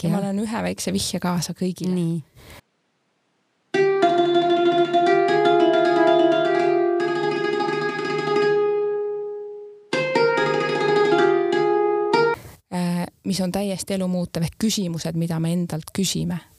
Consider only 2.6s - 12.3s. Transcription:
3.74 5.00 G4 medium
4.02 4.09 F4 medium
4.09 4.17 F4 soft
4.18 4.25 F4 soft
4.25 4.34 F4 soft
4.34 4.41 F4 soft
4.42 4.49 F4 soft
4.50 4.56 F4 soft
4.57 4.65 F4 soft
4.65 4.71 F4 soft
4.72 4.78 F4 soft
4.78 4.84 F4 soft
4.85 4.93 F4 soft
4.93 5.45 F4 soft
5.06 5.34 G4 medium
5.28 5.85 G#4 medium
5.45 5.66 F4 medium
5.60 5.79 E4 medium
5.73 6.02 F4 medium
5.85 6.51 G#4 medium
5.96 6.13 E4 medium
6.07 6.25 F4 medium
6.19 6.38 E4 medium
6.32 7.66 F4 medium
6.45 6.59 G4 medium
6.55 6.65 G#4 medium
6.59 7.06 G4 medium
7.00 7.08 G#4 medium
7.08 7.15 G#4 soft
7.15 7.23 G#4 soft
7.23 7.31 G#4 soft
7.31 7.36 G#4 soft
7.36 7.44 G#4 soft
7.44 7.52 G#4 soft
7.53 7.59 G#4 soft
7.60 7.68 G#4 soft
7.68 7.72 G#4 soft
7.73 7.81 G#4 soft
7.81 7.88 G#4 soft
7.89 7.98 G#4 soft
7.98 8.04 G#4 soft
8.05 8.09 G#4 soft
8.10 8.18 G#4 soft
8.18 8.26 G#4 soft
8.27 8.35 G#4 soft
8.36 8.42 G#4 soft
8.42 9.63 G#4 soft
9.93 10.99 C5 medium
10.15 11.28 A#4 medium
10.37 10.46 G#4 medium
10.46 10.53 G#4 soft
10.54 10.60 G#4 soft
10.60 10.68 G#4 soft
10.69 10.75 G#4 soft
10.75 10.80 G#4 soft
10.80 10.88 G#4 soft
10.88 10.96 G#4 soft
10.96 11.05 G#4 medium
11.05 11.24 G#4 medium
11.12 12.34 F4 soft
11.18 11.58 G4 medium
11.52 12.34 G#4 medium
12.13 12.34 A#4 medium

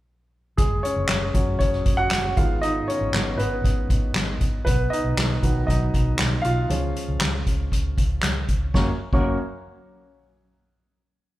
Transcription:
0.57 0.79 F#1 medium
0.57 0.83 G#3 medium
0.57 0.84 G#4 medium
0.57 kick medium
0.57 closed hi-hat medium
0.83 1.34 C#4 medium
0.83 1.57 C#5 medium
0.83 closed hi-hat medium
0.96 1.07 F#1 medium
1.09 1.30 F#1 medium
1.09 snare medium
1.09 clap medium
1.09 closed hi-hat medium
1.34 1.56 F#1 medium
1.34 2.07 F#3 soft
1.34 2.08 G#3 soft
1.34 1.60 C#4 soft
1.34 kick medium
1.34 closed hi-hat medium
1.59 1.81 F#1 medium
1.59 1.96 C#4 soft
1.59 1.99 C#5 medium
1.59 kick medium
1.59 closed hi-hat medium
1.72 snare soft
1.86 2.07 F#1 medium
1.86 kick medium
1.86 closed hi-hat medium
1.97 2.35 F#4 medium
1.97 2.37 F#5 medium
2.11 2.32 F#1 medium
2.11 snare medium
2.11 clap medium
2.11 closed hi-hat medium
2.37 2.79 G#1 medium
2.37 2.71 D#3 soft
2.37 2.71 G#3 soft
2.37 2.72 B3 soft
2.37 2.61 F4 medium
2.37 2.63 F5 medium
2.37 kick medium
2.37 closed hi-hat medium
2.62 2.87 D#4 medium
2.62 2.86 D#5 medium
2.62 closed hi-hat medium
2.88 3.36 C#4 medium
2.88 3.35 C#5 medium
2.88 closed hi-hat medium
3.01 3.11 G#1 medium
3.13 3.34 G#1 loud
3.13 3.36 D#3 soft
3.13 3.37 G#3 soft
3.13 3.37 B3 soft
3.13 snare loud
3.13 clap medium
3.13 closed hi-hat medium
3.38 3.60 G#1 medium
3.38 3.87 B3 medium
3.38 3.86 B4 medium
3.38 closed hi-hat medium
3.64 3.85 G#1 medium
3.64 kick medium
3.64 closed hi-hat medium
3.90 4.11 G#1 medium
3.90 kick medium
3.90 closed hi-hat medium
4.15 4.37 G#1 medium
4.15 snare loud
4.15 clap medium
4.15 closed hi-hat medium
4.41 4.62 G#1 medium
4.41 kick medium
4.41 closed hi-hat medium
4.65 4.87 B1 medium
4.65 4.90 B3 medium
4.65 4.89 B4 medium
4.65 kick loud
4.65 closed hi-hat medium
4.90 5.65 D#4 medium
4.90 5.63 D#5 medium
4.90 closed hi-hat medium
5.04 5.15 B1 medium
5.17 5.38 B1 medium
5.17 snare medium
5.17 clap medium
5.17 closed hi-hat medium
5.43 5.64 B1 medium
5.43 5.76 D#3 soft
5.43 5.77 F#3 soft
5.43 5.77 B3 soft
5.43 kick medium
5.43 closed hi-hat medium
5.67 5.89 B1 medium
5.67 6.42 D#4 medium
5.67 6.40 D#5 medium
5.67 kick medium
5.67 closed hi-hat medium
5.94 6.15 B1 medium
5.94 kick medium
5.94 closed hi-hat medium
6.19 6.40 B1 medium
6.19 snare loud
6.19 clap medium
6.19 closed hi-hat medium
6.42 6.66 B1 medium
6.42 8.19 F4 medium
6.42 8.18 F5 medium
6.42 closed hi-hat medium
6.69 6.91 C#2 medium
6.69 7.42 F3 soft
6.69 7.43 G#3 soft
6.69 7.43 C#4 medium
6.69 closed hi-hat medium
6.96 closed hi-hat medium
7.08 7.19 C#2 medium
7.21 7.42 C#2 loud
7.21 snare medium
7.21 clap medium
7.21 closed hi-hat medium
7.47 7.68 C#2 medium
7.47 kick medium
7.47 closed hi-hat medium
7.72 7.93 C#2 medium
7.72 kick medium
7.72 closed hi-hat medium
7.97 8.18 C#2 medium
7.97 kick medium
7.97 closed hi-hat medium
8.23 8.44 C#2 medium
8.23 snare loud
8.23 clap medium
8.23 closed hi-hat medium
8.48 8.69 C#2 medium
8.48 kick medium
8.48 closed hi-hat medium
8.74 8.88 F#1 medium
8.74 8.88 F#2 medium
8.74 8.89 A#3 medium
8.74 8.89 C#4 medium
8.74 8.89 F#4 medium
8.74 8.89 C#5 medium
8.74 kick medium
8.74 snare medium
9.12 9.36 F#1 medium
9.12 9.37 F#2 medium
9.12 9.37 A#3 medium
9.12 9.36 C#4 medium
9.12 9.37 F#4 medium
9.12 9.37 C#5 medium
9.12 kick medium
9.12 crash medium

